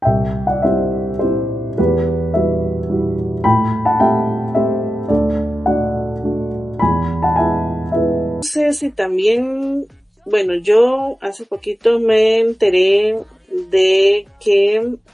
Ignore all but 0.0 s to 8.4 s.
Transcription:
\new Staff \with { instrumentName = "Grand piano" } { \time 3/4 \key c \lydian \tempo 4 = 107 << { <e'' g''>8. <d'' fis''>16 <c'' e''>4 <g' c''>4 | <g' b'>4 <b' e''>4. r8 | <g'' b''>8. <fis'' a''>16 <e'' g''>4 <c'' e''>4 | <a' d''>4 <d'' fis''>4. r8 |
<gis'' b''>8. <fis'' a''>16 <e'' gis''>4 <b' e''>4 | } \\ { c,4 <g c' e'>4 <g c' e'>4 | e,4 <g e' fis'>4 <g e' fis'>4 | a,4 <a c' g'>4 <a c' g'>4 | d,4 <a d' fis'>4 <a d' fis'>4 |
e,4 <gis b e'>4 <gis b e'>4 | } >> }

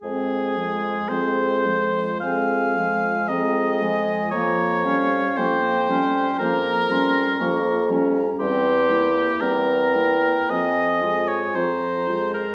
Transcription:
<<
  \new Staff \with { instrumentName = "Flute" } { \time 4/4 \key f \minor \tempo 4 = 58 r2 aes''4 bes''8 aes''8 | bes''8 f''8 g''4 bes''8 c'''8 des'''8 bes''8 | c'''8. r16 bes''8 g''8 aes''4 bes''4 | }
  \new Staff \with { instrumentName = "Oboe" } { \time 4/4 \key f \minor aes'4 c''4 f''4 ees''4 | des''4 c''4 bes'4. r8 | g'4 bes'4 ees''8. des''16 c''8. bes'16 | }
  \new Staff \with { instrumentName = "Clarinet" } { \time 4/4 \key f \minor c'8 aes8 c'8 aes8 c'8 aes8 c'8 aes8 | bes8 des'8 bes8 des'8 bes8 des'8 bes8 des'8 | c'8 e'8 c'8 e'8 c'8 f'8 c'8 f'8 | }
  \new Staff \with { instrumentName = "French horn" } { \clef bass \time 4/4 \key f \minor aes8 f8 aes8 f8 aes8 f8 aes8 f8 | f8 g8 f8 g8 f8 g8 f8 g8 | g8 bes8 g8 bes8 f8 aes8 f8 aes8 | }
  \new Staff \with { instrumentName = "Bassoon" } { \clef bass \time 4/4 \key f \minor f,4 f,4 f,4 f,4 | f,4 f,4 f,4 f,4 | e,4 e,4 f,4 f,4 | }
>>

